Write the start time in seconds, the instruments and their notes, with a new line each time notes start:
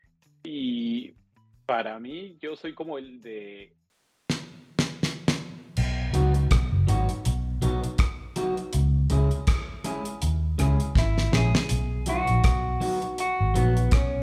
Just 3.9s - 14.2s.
4.30 snare
4.79 snare
5.03 snare
5.28 snare
5.76 fingered electric bass B1, crash
6.13 fingered electric bass C#2, clean electric guitar F#3 B3 D#4 F#4, closed hi-hat
6.34 closed hi-hat
6.51 fingered electric bass B1, kick, cross-stick, closed hi-hat
6.72 fingered electric bass F#1
6.87 fingered electric bass G#1, clean electric guitar F#3 B3 D#4 F#4, closed hi-hat
7.09 closed hi-hat
7.25 fingered electric bass B1, closed hi-hat
7.62 fingered electric bass B1, clean electric guitar F#3 B3 D#4 F#4, closed hi-hat
7.84 closed hi-hat
7.98 kick, cross-stick, closed hi-hat
8.36 clean electric guitar F#3 B3 D#4 F#4, closed hi-hat
8.57 closed hi-hat
8.73 fingered electric bass C#2, closed hi-hat
9.10 fingered electric bass C#2, clean electric guitar G#3 C#4 E4 G#4, closed hi-hat
9.31 closed hi-hat
9.47 kick, cross-stick, closed hi-hat
9.84 clean electric guitar G#3 C#4 E4 G#4, closed hi-hat
10.05 closed hi-hat
10.22 fingered electric bass D#2, closed hi-hat
10.58 fingered electric bass C#2, clean electric guitar G#3 C#4 E4 G#4, cross-stick, closed hi-hat
10.80 closed hi-hat
10.95 fingered electric bass G#1, clean electric guitar E4, kick, snare
11.18 snare
11.32 fingered electric bass A#1, clean electric guitar G#3 C#4 E4 G#4, snare
11.55 snare
11.69 fingered electric bass B1, closed hi-hat
12.06 clean electric guitar F#3 B3 D#4 F#4, closed hi-hat
12.27 fingered electric bass A#1, closed hi-hat
12.44 fingered electric bass B1, kick, cross-stick, closed hi-hat
12.80 clean electric guitar F#3 B3 D#4 F#4, open hi-hat
13.02 closed hi-hat
13.18 clean electric guitar F#4, closed hi-hat
13.40 fingered electric bass G#1
13.54 fingered electric bass A#1, clean electric guitar F#3 B3 D#4 F#4, closed hi-hat
13.77 closed hi-hat
13.91 fingered electric bass B1, clean electric guitar C#4, kick, cross-stick, closed hi-hat